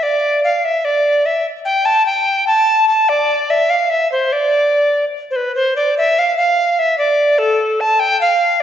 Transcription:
0, 0, Header, 1, 2, 480
1, 0, Start_track
1, 0, Tempo, 408719
1, 746, Time_signature, 6, 3, 24, 8
1, 10134, End_track
2, 0, Start_track
2, 0, Title_t, "Recorder"
2, 0, Program_c, 0, 74
2, 34, Note_on_c, 0, 74, 86
2, 507, Note_off_c, 0, 74, 0
2, 514, Note_on_c, 0, 77, 77
2, 760, Note_on_c, 0, 76, 91
2, 777, Note_off_c, 0, 77, 0
2, 996, Note_on_c, 0, 74, 84
2, 1013, Note_off_c, 0, 76, 0
2, 1477, Note_on_c, 0, 76, 73
2, 1494, Note_off_c, 0, 74, 0
2, 1715, Note_off_c, 0, 76, 0
2, 1941, Note_on_c, 0, 79, 89
2, 2177, Note_on_c, 0, 81, 106
2, 2194, Note_off_c, 0, 79, 0
2, 2410, Note_off_c, 0, 81, 0
2, 2417, Note_on_c, 0, 79, 101
2, 2874, Note_off_c, 0, 79, 0
2, 2900, Note_on_c, 0, 81, 105
2, 3356, Note_off_c, 0, 81, 0
2, 3381, Note_on_c, 0, 81, 97
2, 3628, Note_on_c, 0, 74, 98
2, 3645, Note_off_c, 0, 81, 0
2, 4113, Note_on_c, 0, 76, 88
2, 4130, Note_off_c, 0, 74, 0
2, 4344, Note_on_c, 0, 77, 90
2, 4361, Note_off_c, 0, 76, 0
2, 4577, Note_on_c, 0, 76, 89
2, 4595, Note_off_c, 0, 77, 0
2, 4829, Note_off_c, 0, 76, 0
2, 4838, Note_on_c, 0, 72, 72
2, 5079, Note_on_c, 0, 74, 86
2, 5096, Note_off_c, 0, 72, 0
2, 5930, Note_off_c, 0, 74, 0
2, 6233, Note_on_c, 0, 72, 61
2, 6294, Note_on_c, 0, 71, 69
2, 6312, Note_off_c, 0, 72, 0
2, 6515, Note_off_c, 0, 71, 0
2, 6522, Note_on_c, 0, 72, 94
2, 6743, Note_off_c, 0, 72, 0
2, 6767, Note_on_c, 0, 74, 86
2, 6986, Note_off_c, 0, 74, 0
2, 7021, Note_on_c, 0, 76, 105
2, 7268, Note_on_c, 0, 77, 100
2, 7286, Note_off_c, 0, 76, 0
2, 7477, Note_off_c, 0, 77, 0
2, 7484, Note_on_c, 0, 77, 107
2, 7974, Note_on_c, 0, 76, 113
2, 7991, Note_off_c, 0, 77, 0
2, 8192, Note_off_c, 0, 76, 0
2, 8199, Note_on_c, 0, 74, 100
2, 8673, Note_on_c, 0, 69, 105
2, 8690, Note_off_c, 0, 74, 0
2, 9166, Note_on_c, 0, 81, 109
2, 9183, Note_off_c, 0, 69, 0
2, 9391, Note_on_c, 0, 79, 123
2, 9408, Note_off_c, 0, 81, 0
2, 9625, Note_off_c, 0, 79, 0
2, 9644, Note_on_c, 0, 77, 110
2, 10121, Note_off_c, 0, 77, 0
2, 10134, End_track
0, 0, End_of_file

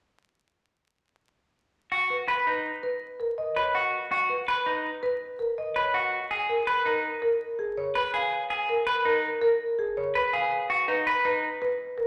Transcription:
0, 0, Header, 1, 3, 480
1, 0, Start_track
1, 0, Tempo, 365854
1, 2276, Time_signature, 6, 2, 24, 8
1, 15824, End_track
2, 0, Start_track
2, 0, Title_t, "Marimba"
2, 0, Program_c, 0, 12
2, 2758, Note_on_c, 0, 71, 47
2, 3069, Note_off_c, 0, 71, 0
2, 3238, Note_on_c, 0, 71, 50
2, 3549, Note_off_c, 0, 71, 0
2, 3716, Note_on_c, 0, 71, 55
2, 4028, Note_off_c, 0, 71, 0
2, 4195, Note_on_c, 0, 70, 46
2, 4435, Note_on_c, 0, 75, 60
2, 4507, Note_off_c, 0, 70, 0
2, 4675, Note_on_c, 0, 73, 47
2, 4747, Note_off_c, 0, 75, 0
2, 4917, Note_on_c, 0, 78, 47
2, 4987, Note_off_c, 0, 73, 0
2, 5228, Note_off_c, 0, 78, 0
2, 5634, Note_on_c, 0, 71, 48
2, 5947, Note_off_c, 0, 71, 0
2, 6119, Note_on_c, 0, 71, 50
2, 6429, Note_off_c, 0, 71, 0
2, 6596, Note_on_c, 0, 71, 61
2, 6908, Note_off_c, 0, 71, 0
2, 7075, Note_on_c, 0, 70, 49
2, 7323, Note_on_c, 0, 75, 59
2, 7388, Note_off_c, 0, 70, 0
2, 7562, Note_on_c, 0, 73, 46
2, 7630, Note_off_c, 0, 75, 0
2, 7804, Note_on_c, 0, 78, 52
2, 7870, Note_off_c, 0, 73, 0
2, 8111, Note_off_c, 0, 78, 0
2, 8518, Note_on_c, 0, 70, 55
2, 8829, Note_off_c, 0, 70, 0
2, 8998, Note_on_c, 0, 70, 55
2, 9309, Note_off_c, 0, 70, 0
2, 9473, Note_on_c, 0, 70, 64
2, 9787, Note_off_c, 0, 70, 0
2, 9956, Note_on_c, 0, 68, 49
2, 10200, Note_on_c, 0, 73, 68
2, 10268, Note_off_c, 0, 68, 0
2, 10447, Note_on_c, 0, 71, 51
2, 10509, Note_off_c, 0, 73, 0
2, 10687, Note_on_c, 0, 77, 51
2, 10752, Note_off_c, 0, 71, 0
2, 10992, Note_off_c, 0, 77, 0
2, 11403, Note_on_c, 0, 70, 57
2, 11710, Note_off_c, 0, 70, 0
2, 11881, Note_on_c, 0, 70, 58
2, 12190, Note_off_c, 0, 70, 0
2, 12352, Note_on_c, 0, 70, 75
2, 12667, Note_off_c, 0, 70, 0
2, 12839, Note_on_c, 0, 68, 54
2, 13082, Note_on_c, 0, 73, 71
2, 13149, Note_off_c, 0, 68, 0
2, 13320, Note_on_c, 0, 71, 59
2, 13390, Note_off_c, 0, 73, 0
2, 13558, Note_on_c, 0, 77, 57
2, 13629, Note_off_c, 0, 71, 0
2, 13868, Note_off_c, 0, 77, 0
2, 14276, Note_on_c, 0, 71, 59
2, 14588, Note_off_c, 0, 71, 0
2, 14762, Note_on_c, 0, 71, 62
2, 15070, Note_off_c, 0, 71, 0
2, 15241, Note_on_c, 0, 71, 67
2, 15550, Note_off_c, 0, 71, 0
2, 15713, Note_on_c, 0, 70, 57
2, 15824, Note_off_c, 0, 70, 0
2, 15824, End_track
3, 0, Start_track
3, 0, Title_t, "Clean electric guitar"
3, 0, Program_c, 1, 27
3, 2516, Note_on_c, 1, 66, 45
3, 2828, Note_off_c, 1, 66, 0
3, 2994, Note_on_c, 1, 71, 57
3, 3241, Note_on_c, 1, 63, 44
3, 3307, Note_off_c, 1, 71, 0
3, 3549, Note_off_c, 1, 63, 0
3, 4678, Note_on_c, 1, 71, 50
3, 4917, Note_on_c, 1, 66, 51
3, 4988, Note_off_c, 1, 71, 0
3, 5228, Note_off_c, 1, 66, 0
3, 5397, Note_on_c, 1, 66, 51
3, 5708, Note_off_c, 1, 66, 0
3, 5879, Note_on_c, 1, 71, 64
3, 6116, Note_on_c, 1, 63, 49
3, 6189, Note_off_c, 1, 71, 0
3, 6428, Note_off_c, 1, 63, 0
3, 7557, Note_on_c, 1, 71, 55
3, 7794, Note_on_c, 1, 66, 54
3, 7868, Note_off_c, 1, 71, 0
3, 8107, Note_off_c, 1, 66, 0
3, 8275, Note_on_c, 1, 68, 46
3, 8588, Note_off_c, 1, 68, 0
3, 8752, Note_on_c, 1, 71, 67
3, 8993, Note_on_c, 1, 63, 55
3, 9067, Note_off_c, 1, 71, 0
3, 9307, Note_off_c, 1, 63, 0
3, 10434, Note_on_c, 1, 71, 58
3, 10670, Note_off_c, 1, 71, 0
3, 10675, Note_on_c, 1, 68, 62
3, 10987, Note_off_c, 1, 68, 0
3, 11155, Note_on_c, 1, 68, 48
3, 11468, Note_off_c, 1, 68, 0
3, 11633, Note_on_c, 1, 71, 65
3, 11876, Note_on_c, 1, 63, 54
3, 11947, Note_off_c, 1, 71, 0
3, 12188, Note_off_c, 1, 63, 0
3, 13321, Note_on_c, 1, 71, 57
3, 13553, Note_off_c, 1, 71, 0
3, 13558, Note_on_c, 1, 68, 63
3, 13869, Note_off_c, 1, 68, 0
3, 14037, Note_on_c, 1, 66, 56
3, 14273, Note_off_c, 1, 66, 0
3, 14279, Note_on_c, 1, 63, 53
3, 14523, Note_on_c, 1, 71, 74
3, 14589, Note_off_c, 1, 63, 0
3, 14759, Note_on_c, 1, 63, 52
3, 14830, Note_off_c, 1, 71, 0
3, 15069, Note_off_c, 1, 63, 0
3, 15824, End_track
0, 0, End_of_file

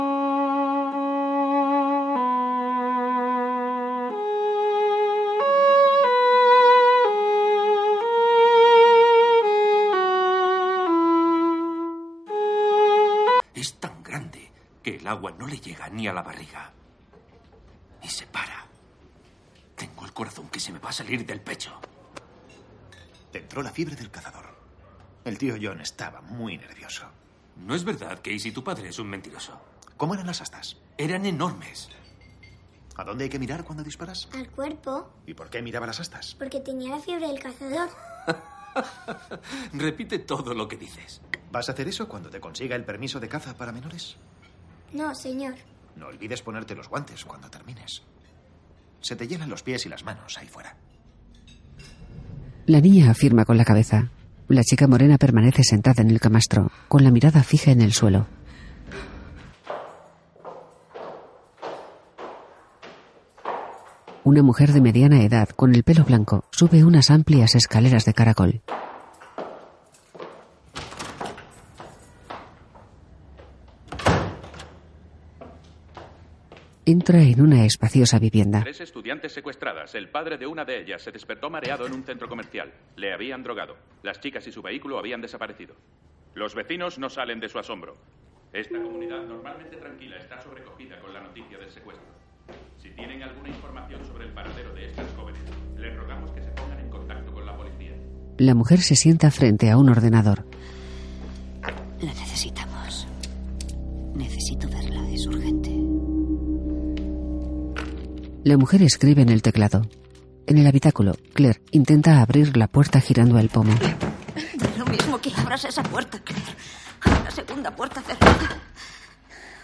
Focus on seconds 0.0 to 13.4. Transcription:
0, 0, Header, 1, 2, 480
1, 0, Start_track
1, 0, Tempo, 500000
1, 12865, End_track
2, 0, Start_track
2, 0, Title_t, "Viola"
2, 0, Program_c, 0, 41
2, 0, Note_on_c, 0, 61, 54
2, 919, Note_off_c, 0, 61, 0
2, 930, Note_on_c, 0, 61, 54
2, 2046, Note_off_c, 0, 61, 0
2, 2073, Note_on_c, 0, 59, 42
2, 3972, Note_on_c, 0, 68, 51
2, 3982, Note_off_c, 0, 59, 0
2, 5150, Note_off_c, 0, 68, 0
2, 5180, Note_on_c, 0, 73, 60
2, 5794, Note_on_c, 0, 71, 64
2, 5801, Note_off_c, 0, 73, 0
2, 6765, Note_on_c, 0, 68, 64
2, 6768, Note_off_c, 0, 71, 0
2, 7686, Note_on_c, 0, 70, 78
2, 7692, Note_off_c, 0, 68, 0
2, 9062, Note_on_c, 0, 68, 69
2, 9067, Note_off_c, 0, 70, 0
2, 9515, Note_off_c, 0, 68, 0
2, 9529, Note_on_c, 0, 66, 63
2, 10428, Note_on_c, 0, 64, 58
2, 10435, Note_off_c, 0, 66, 0
2, 11336, Note_off_c, 0, 64, 0
2, 11806, Note_on_c, 0, 68, 74
2, 12704, Note_off_c, 0, 68, 0
2, 12737, Note_on_c, 0, 71, 68
2, 12865, Note_off_c, 0, 71, 0
2, 12865, End_track
0, 0, End_of_file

